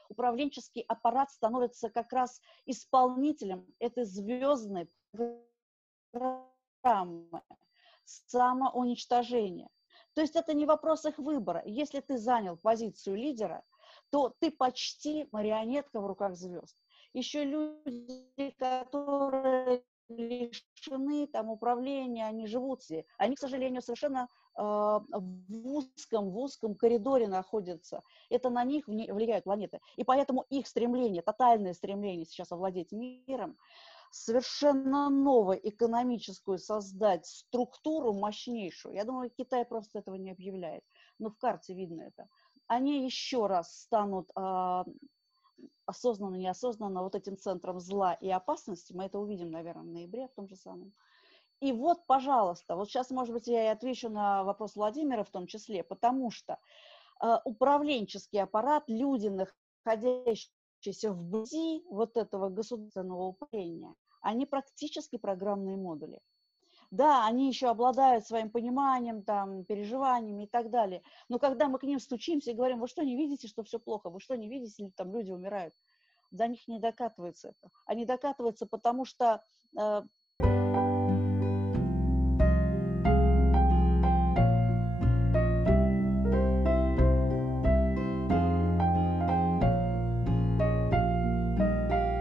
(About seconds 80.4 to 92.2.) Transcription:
Already playing: steel-string acoustic guitar G4
80.42 steel-string acoustic guitar G2 G3 B3 D4, upright bass G2, felt piano B3 G4, upright piano D4 B4
80.74 felt piano B3, upright piano B4 G5
81.08 steel-string acoustic guitar G3 D4, felt piano D4
81.41 felt piano G4, steel-string acoustic guitar B4
81.73 upright bass C2, steel-string acoustic guitar C3, felt piano F3
82.07 felt piano C4
82.39 upright bass C2, steel-string acoustic guitar F3 F4, felt piano F4, upright piano D#5
82.72 felt piano G4
83.04 upright bass C2, steel-string acoustic guitar C3, felt piano G#3, upright piano G#4 F5
83.38 felt piano C4
83.54 upright piano G5
83.70 steel-string acoustic guitar F3 G#4, felt piano F4
84.03 steel-string acoustic guitar C5, upright piano G5
84.36 upright bass A#1, steel-string acoustic guitar A#2, felt piano F3, upright piano C#5 F5
84.68 felt piano F3
85.01 upright bass A#1, steel-string acoustic guitar F3 F4, felt piano C#4
85.33 felt piano F4, steel-string acoustic guitar C#5, upright piano D#5
85.65 upright bass C2, steel-string acoustic guitar C3, felt piano G3 E4, upright piano G4 E5
86.00 felt piano G3
86.25 upright piano A#4
86.32 felt piano C4, steel-string acoustic guitar E4 G4, upright piano C5
86.64 felt piano E4, steel-string acoustic guitar C5, upright piano E5
86.97 upright bass C2, steel-string acoustic guitar C3, felt piano C4, upright piano E4 C5
87.30 felt piano G3, steel-string acoustic guitar G4
87.63 upright bass C2, felt piano C4, steel-string acoustic guitar E4 G4, upright piano E5
87.96 felt piano E4, steel-string acoustic guitar C5
88.29 steel-string acoustic guitar F2 F3 D#4 G#4 C5, upright bass F2, felt piano C4 G#4, upright piano G#4 F5
88.62 felt piano C4
88.80 upright piano G5
88.95 steel-string acoustic guitar F3 G#4, felt piano D#4
89.20 upright piano F5
89.28 felt piano G#4, steel-string acoustic guitar C5, upright piano G5
89.60 upright bass A#1, steel-string acoustic guitar A#2, felt piano F3, upright piano C#5 F5
89.93 felt piano A#3
90.26 upright bass A#1, steel-string acoustic guitar F3 G#4, felt piano C#4
90.58 felt piano G#4, steel-string acoustic guitar C#5, upright piano D#5
90.91 upright bass A#1, steel-string acoustic guitar A#2, felt piano F3 G4, upright piano F5
91.23 felt piano A#3
91.56 steel-string acoustic guitar G3 F4, felt piano D#4, upright piano D#5
91.89 felt piano G4, steel-string acoustic guitar G4, upright piano F5

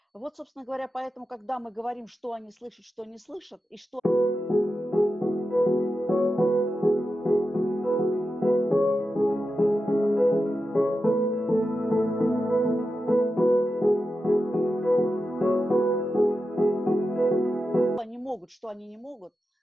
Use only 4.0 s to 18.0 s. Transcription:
4.05 analog synth pad E2 E3 B3 F#4 G#4, synth pluck E3 G#3 B3 F#4, clean electric guitar E3, soft synth lead B4
4.34 clean electric guitar E4
4.49 synth pluck E3 G#3 B3 F#4, soft synth lead G#4
4.63 clean electric guitar B3
4.92 synth pluck E3 G#3 B3 F#4, clean electric guitar E4, soft synth lead G#4
5.21 synth pluck E3 G#3 B3 F#4, clean electric guitar B3
5.51 clean electric guitar E4, soft synth lead B4
5.66 synth pluck E3 G#3 B3 F#4
5.80 clean electric guitar B3
6.08 synth pluck E3 G#3 B3 F#4, clean electric guitar E4, soft synth lead C#5
6.38 synth pluck E3 G#3 B3 F#4, clean electric guitar E3, soft synth lead B4
6.67 clean electric guitar E4
6.82 synth pluck E3 G#3 B3 F#4, soft synth lead G#4
6.96 clean electric guitar B3
7.25 synth pluck E3 G#3 B3 F#4, clean electric guitar E4, soft synth lead G#4
7.54 synth pluck E3 G#3 B3 F#4, clean electric guitar B3
7.84 clean electric guitar E4, soft synth lead B4
7.99 synth pluck E3 G#3 B3 F#4
8.13 clean electric guitar B3
8.42 synth pluck E3 G#3 B3 F#4, clean electric guitar E4, soft synth lead B4
8.71 analog synth pad C#2 C#3 G#3 E4 G#4, clean electric guitar C#3, synth pluck E3 G#3 C#4 G#4, soft synth lead C#5
9.00 clean electric guitar E4
9.15 synth pluck E3 G#3 C#4 G#4, soft synth lead G#4
9.29 clean electric guitar C#4
9.58 synth pluck E3 G#3 C#4 G#4, clean electric guitar E4, soft synth lead G#4
9.87 synth pluck E3 G#3 C#4 G#4, clean electric guitar C#4
10.16 clean electric guitar E4, soft synth lead B4
10.32 synth pluck E3 G#3 C#4 G#4
10.46 clean electric guitar C#4
10.74 synth pluck E3 G#3 C#4 G#4, clean electric guitar E4, soft synth lead C#5
11.04 analog synth pad A2 E3 B3 A4 E5, synth pluck E3 A3 B3 A4, clean electric guitar A3, soft synth lead B4
11.33 clean electric guitar E4
11.48 synth pluck E3 A3 B3 A4, soft synth lead A4
11.62 clean electric guitar B3
11.91 synth pluck E3 A3 B3 A4, clean electric guitar E4, soft synth lead A4
12.20 synth pluck E3 A3 B3 A4, clean electric guitar B3
12.50 clean electric guitar E4, soft synth lead B4
12.65 synth pluck E3 A3 B3 A4
12.79 clean electric guitar B3
13.07 synth pluck E3 A3 B3 A4, clean electric guitar E4, soft synth lead B4
13.37 analog synth pad E2 B3 F#4 G#4, synth pluck E3 G#3 B3 F#4, clean electric guitar E3, soft synth lead B4
13.66 clean electric guitar E4
13.81 synth pluck E3 G#3 B3 F#4, soft synth lead G#4
13.95 clean electric guitar B3
14.24 synth pluck E3 G#3 B3 F#4, clean electric guitar E4, soft synth lead G#4
14.53 synth pluck E3 G#3 B3 F#4, clean electric guitar B3
14.83 clean electric guitar E4, soft synth lead B4
14.98 synth pluck E3 G#3 B3 F#4
15.12 clean electric guitar B3
15.41 synth pluck E3 G#3 B3 F#4, clean electric guitar E4, soft synth lead C#5
15.70 synth pluck E3 G#3 B3 F#4, clean electric guitar E3, analog synth pad E4, soft synth lead B4
15.99 clean electric guitar E4
16.14 synth pluck E3 G#3 B3 F#4, soft synth lead G#4
16.28 clean electric guitar B3
16.57 synth pluck E3 G#3 B3 F#4, clean electric guitar E4, soft synth lead G#4
16.86 synth pluck E3 G#3 B3 F#4, clean electric guitar B3
17.16 clean electric guitar E4, soft synth lead B4
17.31 synth pluck E3 G#3 B3 F#4
17.45 clean electric guitar B3
17.74 synth pluck E3 G#3 B3 F#4, clean electric guitar E4, soft synth lead B4

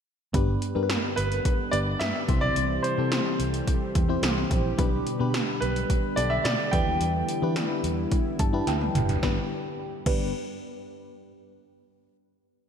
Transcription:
0.33 fingered electric bass G1, fm electric piano G2 B3 D4 G4 B4, analog synth pad D3 G3 B3 G4, kick, closed hi-hat
0.62 closed hi-hat
0.75 fingered electric bass G2, fm electric piano B3 D4 G4 A#4
0.83 fm electric piano B4
0.90 snare, closed hi-hat
1.16 fingered electric bass G1, grand piano B4, closed hi-hat
1.32 closed hi-hat
1.45 kick, closed hi-hat
1.71 fingered electric bass G1, fm electric piano B3 D4 G4 B4, grand piano D5, closed hi-hat
2.00 fingered electric bass G2, grand piano E5, snare, closed hi-hat
2.28 fingered electric bass C2, fm electric piano C3 C4 E4 G4 C5, analog synth pad E3 C4, kick, closed hi-hat
2.41 fingered electric bass B1, grand piano D5
2.56 fingered electric bass C2, closed hi-hat
2.83 grand piano C5, closed hi-hat
2.98 fingered electric bass C3, fm electric piano C4 E4 G4 A4
3.12 snare, closed hi-hat
3.39 fingered electric bass C2, closed hi-hat
3.54 closed hi-hat
3.67 kick, closed hi-hat
3.95 fingered electric bass E2, kick, closed hi-hat
4.09 fm electric piano C4 E4 G4 C5
4.22 fingered electric bass C2, snare, closed hi-hat
4.51 fingered electric bass A#1, kick, closed hi-hat
4.78 fingered electric bass B1, fm electric piano B2 B3 D4 G4 B4, analog synth pad D3 B3, kick, closed hi-hat
5.07 closed hi-hat
5.19 fingered electric bass B2, fm electric piano B3 D4 G4 B4
5.34 snare, closed hi-hat
5.61 fingered electric bass B1, grand piano B4, closed hi-hat
5.76 closed hi-hat
5.90 kick, closed hi-hat
6.16 fingered electric bass B1, fm electric piano B3 D4 G4 A4, grand piano D5, closed hi-hat
6.30 grand piano E5
6.44 fingered electric bass B2, grand piano D5, snare, closed hi-hat
6.71 fingered electric bass E2, fm electric piano E3 D4 E4 G4 B4, analog synth pad G3 E4, grand piano G5, kick, closed hi-hat
6.86 fingered electric bass D#2
7.01 fingered electric bass E2, closed hi-hat
7.29 closed hi-hat
7.42 fingered electric bass E3, fm electric piano D4 E4 G4 B4
7.56 snare, closed hi-hat
7.84 fingered electric bass E2, closed hi-hat
8.12 kick, closed hi-hat
8.39 fingered electric bass G2, fm electric piano A5, kick, closed hi-hat
8.53 fm electric piano D4 E4 G4 B4
8.67 fingered electric bass D2, fm electric piano G5, snare, closed hi-hat
8.81 high tom
8.95 fingered electric bass F#1, closed hi-hat, mid tom
9.09 closed hi-hat, floor tom
9.23 fingered electric bass G1, fm electric piano G2 B3 D4 G4 B4, analog synth pad D3 G3 B3 G4, kick, snare
10.06 fingered electric bass G1, fm electric piano G2 B3 D4 G4 B4, kick, crash

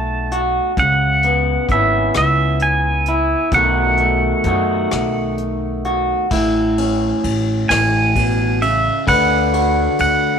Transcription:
Already playing: upright bass B1, clean electric guitar B2 A3 D#4 F#4, pedal steel guitar A5
0.31 clean electric guitar F#4, closed hi-hat
0.77 upright bass C#2, clean electric guitar C#3, pedal steel guitar F#5, kick, closed hi-hat
1.23 clean electric guitar B3, closed hi-hat
1.69 upright bass G#1, clean electric guitar B3 C#4, pedal steel guitar E5, kick, closed hi-hat
1.73 clean electric guitar E4
2.14 upright bass C#2, pedal steel guitar E5, cross-stick, closed hi-hat
2.59 pedal steel guitar G#5, closed hi-hat
3.06 clean electric guitar E4, closed hi-hat
3.52 upright bass B1, clean electric guitar B2 D#3 A3 D#4 F#4, pedal steel guitar F#5, kick, closed hi-hat
3.97 clean electric guitar A3, closed hi-hat
4.44 upright bass F#2, clean electric guitar A3 D#4 F#4, kick, closed hi-hat
4.91 upright bass B1, cross-stick, closed hi-hat
5.38 closed hi-hat
5.84 clean electric guitar F#4, closed hi-hat
6.31 upright bass A1, clean electric guitar A2 E4, kick, crash
6.78 clean electric guitar C#4, ride
7.24 upright bass A1, ride
7.69 upright bass A1, clean electric guitar A2, pedal steel guitar G#5, snare, ride
8.16 clean electric guitar B2, kick, ride
8.62 clean electric guitar C#3, pedal steel guitar E5, ride
9.07 upright bass D2, clean electric guitar D3 B4, pedal steel guitar F#5, kick, ride
9.53 clean electric guitar F#4, ride
9.99 upright bass D2, pedal steel guitar F#5, ride

